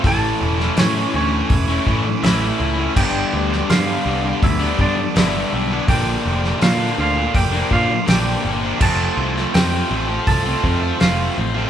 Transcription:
0.04 A1 A2 E3 A3 C#4 E4 A4 A5, kick, open hi-hat
0.40 E1 E3 A3 C#4 E4
0.59 A3 C#4 E4, snare
0.76 A2 E3 A3 C#4 E4 C#5, snare, open hi-hat
0.95 A2 E3 A3 C#4 E4
1.14 D2 E3 A3 C#4 E4 C#5
1.31 A3 C#4 E4, muted distorted electric guitar stroke
1.50 E1, kick, open hi-hat
1.67 A3 C#4 E4
1.86 A2 E3 A3 C#4 E4, kick
2.04 muted distorted electric guitar stroke
2.22 A1 A2 E3 A3 C#4 E4 E5, snare, open hi-hat
2.41 A3 C#4 E4
2.58 C#2 E3 A3 C#4 E4, muted distorted electric guitar stroke
2.76 A3 C#4 E4
2.96 G1 G2 D3 G3 B3 D4 G4 G5, kick, crash
3.32 D2 D3 G3 B3 D4
3.50 G3 B3 D4, snare
3.69 G2 D3 G3 B3 D4 F4 F5, snare, open hi-hat
3.87 G2 D3 G3 B3 D4
4.05 C2 D3 G3 B3 D4
4.24 G3 B3 D4, muted distorted electric guitar stroke
4.42 D2 E4 E5, kick, open hi-hat
4.60 G3 B3 D4
4.78 G2 D3 G3 B3 D4 D5, kick
4.97 muted distorted electric guitar stroke
5.15 G1 G2 D3 G3 B3 D4 E4 E5, snare, open hi-hat
5.33 G3 B3 D4
5.51 B1 D3 G3 B3 D4, muted distorted electric guitar stroke
5.69 G3 B3 D4
5.87 A#1 A#2 D3 F3 A#3 D4 G4 G5, kick, open hi-hat
6.23 F1 D3 F3 A#3 D4
6.43 F3 A#3 D4, snare
6.61 A#2 D3 F3 A#3 D4 F4 F5, snare, open hi-hat
6.79 A#2 D3 F3 A#3 D4
6.98 D2 D3 F3 A#3 D4 F4 F5
7.16 F3 A#3 D4, muted distorted electric guitar stroke
7.34 F1 G4 G5, kick, open hi-hat
7.53 F3 A#3 D4
7.71 A#2 D3 F3 A#3 D4 F4 F5, kick
7.89 muted distorted electric guitar stroke
8.07 A#1 A#2 D3 F3 A#3 D4 G4 G5, snare, open hi-hat
8.25 F3 A#3 D4
8.43 G1 D3 F3 A#3 D4, muted distorted electric guitar stroke
8.61 F3 A#3 D4
8.80 F1 F3 A3 C4 F4 A4 A5, kick, crash
9.17 C2 F3 A3 C4 F4
9.34 A3 C4 F4, snare
9.54 F2 F3 A3 C4 F4 G4 G5, snare, open hi-hat
9.71 F3 A3 C4 F4
9.90 A1 F3 A3 C4 F4
10.07 A3 C4 F4, muted distorted electric guitar stroke
10.27 C2 A4 A5, kick, open hi-hat
10.44 A3 C4 F4
10.63 F2 F3 A3 C4 F4, kick
10.81 muted distorted electric guitar stroke
11.00 F1 F3 A3 C4 F4 F5, snare, open hi-hat
11.19 A3 C4 F4
11.35 A1 F3 A3 C4 F4, muted distorted electric guitar stroke
11.54 A3 C4 F4

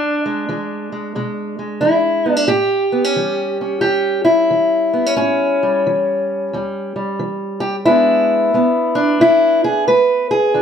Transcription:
Already playing: E2 D4
0.26 G#3
0.49 E3 G#3
0.92 G#3
1.15 B2 G#3
1.59 G#3
1.81 E3 E4
2.26 B3
2.32 D4
2.37 D4
2.48 A2 G4
2.92 B3
3.04 C#4
3.16 E3 G3
3.61 C#4
3.81 E2 G4
4.25 E4
4.51 E3
4.93 B3
5.06 C#4
5.17 A2 C#4
5.63 G3
5.87 E3
6.53 E2 G3
6.96 G3
7.19 E3
7.60 G4
7.85 E2 G#3 B3 D4 E4
8.54 G#3 B3
8.95 D4
9.20 E2 E4
9.64 G#4
9.88 G#3 B4
10.31 G#4
10.54 E2 D4

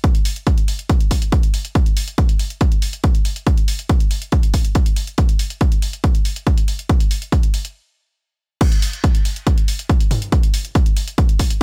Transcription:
0.04 kick, closed hi-hat
0.15 closed hi-hat
0.25 open hi-hat
0.36 closed hi-hat
0.47 kick, closed hi-hat
0.58 closed hi-hat
0.68 open hi-hat
0.79 closed hi-hat
0.89 kick, closed hi-hat
1.00 closed hi-hat
1.11 kick, open hi-hat
1.22 closed hi-hat
1.32 kick, closed hi-hat
1.43 closed hi-hat
1.54 open hi-hat
1.65 closed hi-hat
1.75 kick, closed hi-hat
1.86 closed hi-hat
1.97 open hi-hat
2.08 closed hi-hat
2.18 kick, closed hi-hat
2.29 closed hi-hat
2.39 open hi-hat
2.50 closed hi-hat
2.61 kick, closed hi-hat
2.72 closed hi-hat
2.82 open hi-hat
2.93 closed hi-hat
3.04 kick, closed hi-hat
3.15 closed hi-hat
3.25 open hi-hat
3.36 closed hi-hat
3.47 kick, closed hi-hat
3.58 closed hi-hat
3.68 open hi-hat
3.79 closed hi-hat
3.89 kick, closed hi-hat
4.00 closed hi-hat
4.11 open hi-hat
4.22 closed hi-hat
4.32 kick, closed hi-hat
4.43 closed hi-hat
4.54 kick, open hi-hat
4.65 closed hi-hat
4.75 kick, closed hi-hat
4.86 closed hi-hat
4.96 open hi-hat
5.07 closed hi-hat
5.18 kick, closed hi-hat
5.29 closed hi-hat
5.39 open hi-hat
5.50 closed hi-hat
5.61 kick, closed hi-hat
5.72 closed hi-hat
5.82 open hi-hat
5.93 closed hi-hat
6.04 kick, closed hi-hat
6.15 closed hi-hat
6.25 open hi-hat
6.36 closed hi-hat
6.47 kick, closed hi-hat
6.58 closed hi-hat
6.68 open hi-hat
6.79 closed hi-hat
6.89 kick, closed hi-hat
7.00 closed hi-hat
7.11 open hi-hat
7.22 closed hi-hat
7.32 kick, closed hi-hat
7.43 closed hi-hat
7.54 open hi-hat
7.65 closed hi-hat
8.61 kick, closed hi-hat, crash
8.72 closed hi-hat
8.82 open hi-hat
8.93 closed hi-hat
9.04 kick, closed hi-hat
9.15 closed hi-hat
9.25 open hi-hat
9.36 closed hi-hat
9.47 kick, closed hi-hat
9.58 closed hi-hat
9.68 open hi-hat
9.79 closed hi-hat
9.89 kick, closed hi-hat
10.00 closed hi-hat
10.11 mid tom, open hi-hat
10.22 closed hi-hat
10.32 kick, closed hi-hat
10.43 closed hi-hat
10.54 open hi-hat
10.65 closed hi-hat
10.75 kick, closed hi-hat
10.86 closed hi-hat
10.97 open hi-hat
11.08 closed hi-hat
11.18 kick, closed hi-hat
11.29 closed hi-hat
11.39 kick, open hi-hat
11.50 closed hi-hat

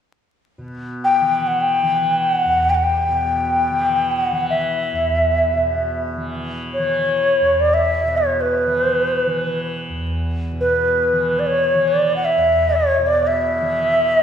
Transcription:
0.58 B2
1.04 G5
1.21 E3
1.47 F#5
1.61 G5
1.83 E3
2.23 G5
2.34 F#5
2.45 E2
2.70 G5
2.74 F#5
2.83 G5
3.08 B2
3.70 E3
4.11 G5
4.22 F#5
4.32 E3
4.50 E5
4.92 E2
5.53 B2
6.17 E3
6.73 C#5
6.78 E3
7.41 E2
7.60 D5
7.74 E5
8.03 B2
8.17 C#5
8.41 B4
8.66 E3
8.83 C5
8.95 B4
9.26 E3
9.89 E2
10.52 B2
10.60 B4
11.13 E3
11.39 D5
11.46 C#5
11.74 E3
11.87 D5
12.16 F#5
12.25 E5
12.37 E2
12.75 C#5
12.98 B2
13.07 D5
13.27 E5
13.61 E3
14.16 D#5

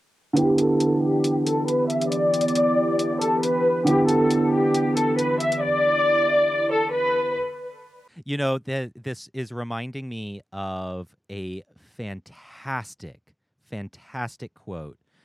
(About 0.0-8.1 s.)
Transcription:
0.33 D3 E3 B3 D4 E4 G4, closed hi-hat
0.39 G4
0.58 A4, closed hi-hat
0.80 closed hi-hat
1.02 G4
1.24 closed hi-hat
1.46 A4, closed hi-hat
1.67 B4, closed hi-hat
1.89 E5, closed hi-hat
2.01 closed hi-hat
2.11 E4 D5, closed hi-hat
2.34 closed hi-hat
2.41 closed hi-hat
2.48 closed hi-hat
2.55 closed hi-hat
2.99 closed hi-hat
3.21 A4, closed hi-hat
3.43 B4, closed hi-hat
3.84 D3 B3 D4 E4 G4, closed hi-hat
3.90 G4
4.09 A4, closed hi-hat
4.31 closed hi-hat
4.53 G4
4.74 closed hi-hat
4.97 A4, closed hi-hat
5.18 B4, closed hi-hat
5.40 E5, closed hi-hat
5.52 closed hi-hat
5.62 E4 D5
6.72 A4
6.93 B4

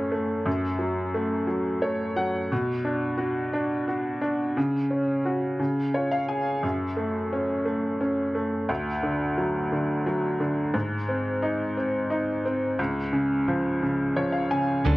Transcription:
Already playing: F#2 A3 C#4
0.12 A3
0.46 F#2
0.79 F#3
1.14 A3
1.47 F#3
1.82 A3 C#5
2.16 F#3 F#5
2.52 B2
2.85 D4
3.18 F#4
3.53 D4
3.88 F#4
4.22 D4
4.57 C#3
4.91 C#4
5.25 F#4
5.59 C#3
5.94 F4 C#5
6.12 F5
6.29 G#4 G#5
6.63 F#2
6.97 A3
7.33 C#4
7.65 A3
8.01 C#4
8.35 A3
8.69 D2
9.03 D3
9.38 F#3
9.72 D3
10.06 F#3
10.40 D3
10.74 G#2
11.09 C4
11.42 D#4
11.77 C4
12.10 D#4
12.45 C4
12.79 C#2
13.13 C#3
13.48 F3
13.82 C#3
14.16 F3 C#5
14.32 F5
14.51 C#3 G#5
14.85 D2 D3 F#3 A3 C#4 A4

